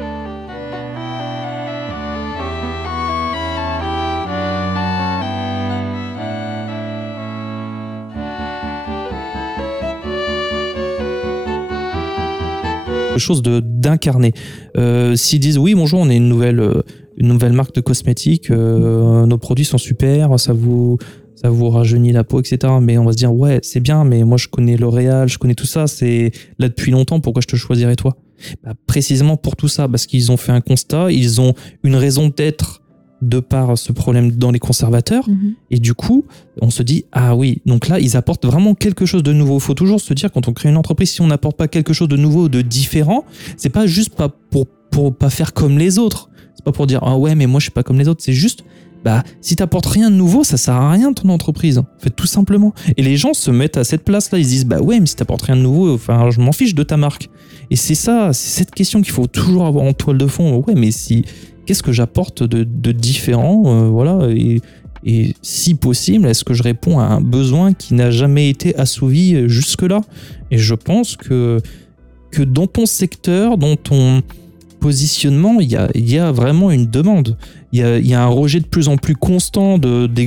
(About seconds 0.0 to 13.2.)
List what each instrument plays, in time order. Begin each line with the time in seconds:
Already playing: cello D2, viola D4
0.02 violin A4
0.25 violin G4
0.48 cello B2, viola D4, violin F#4 B4
0.72 violin F#4
0.96 viola E4, violin E4 G5
1.20 viola D4
1.44 violin F#5
1.67 violin E5
1.91 cello D2, violin F#4 D5
2.15 violin A4
2.38 cello E2, viola C#4, violin G4 E5
2.62 viola B3
2.85 viola B3, violin F#4 C#6
3.10 violin E4
3.33 cello E2, viola C#4, violin B5
3.57 violin A5
3.80 viola E4, violin G4 G5
4.27 cello F#2, viola D4, violin F#4 D5
4.74 viola D4, violin F#4 A5
4.98 viola C#4
5.21 cello G2, viola B3, violin E4 G5
5.70 violin F#5
5.93 violin E5
6.18 cello A2, viola D4, violin E4 F#5
6.68 viola D4, violin E4 E5
7.17 cello A2, viola C#4, violin E4
8.15 cello D2, viola D4, violin F#4 A5
8.39 cello D2, viola D4
8.63 cello D2, viola D4
8.87 cello D2, viola D4, violin G4
9.05 violin B4
9.11 cello C#2, viola E4, violin A4 F#5
9.34 cello C#2, viola E4
9.58 cello C#2, viola E4, violin C#5 E5
9.81 cello C#2, viola E4, violin E5
10.04 cello D2, viola F#4, violin D5
10.28 cello D2, viola F#4
10.52 cello D2, viola F#4
10.75 cello D2, viola F#4, violin C#5
10.99 cello D2, viola F#4, violin B4 F#5
11.23 cello D2, viola F#4
11.46 cello D2, viola F#4, violin A4
11.70 cello D2, violin F#4, viola F#4
11.93 cello E2, viola E4, violin G4 G5
12.17 cello E2, viola E4
12.40 cello E2, viola E4
12.63 cello E2, viola E4, violin A4
12.87 cello D#2, viola F#4, violin B4 F#5
13.10 cello D#2, viola F#4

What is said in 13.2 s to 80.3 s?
chose de d'incarné. Euh, S'ils disent oui, bonjour, on est une nouvelle, euh, une nouvelle marque de cosmétiques, euh, nos produits sont super, ça vous, ça vous rajeunit la peau, etc. Mais on va se dire ouais, c'est bien, mais moi je connais L'Oréal, je connais tout ça, c'est là depuis longtemps, pourquoi je te choisirais toi? Bah, Précisément pour tout ça, parce qu'ils ont fait un constat, ils ont une raison d'être de par ce problème dans les conservateurs. Mhm. Et du coup, on se dit, ah oui, donc là, ils apportent vraiment quelque chose de nouveau. Il faut toujours se dire, quand on crée une entreprise, si on n'apporte pas quelque chose de nouveau, de différent, c'est pas juste pas pour, pour pas faire comme les autres. C'est pas pour dire, ah ouais, mais moi, je suis pas comme les autres. C'est juste, bah, si t'apportes rien de nouveau, ça sert à rien ton entreprise. En fait, tout simplement. Et les gens se mettent à cette place-là. Ils se disent, bah ouais, mais si t'apportes rien de nouveau, enfin, je m'en fiche de ta marque. Et c'est ça, c'est cette question qu'il faut toujours avoir en toile de fond. Ouais, mais si, qu'est-ce que j'apporte de, de différent, euh, voilà, et, et si possible, est-ce que je réponds à un besoin qui n'a jamais été assouvi jusque-là? Et je pense que, que dans ton secteur, dans ton positionnement, il y a, il y a vraiment une demande. Il y a, il y a un rejet de plus en plus constant de, des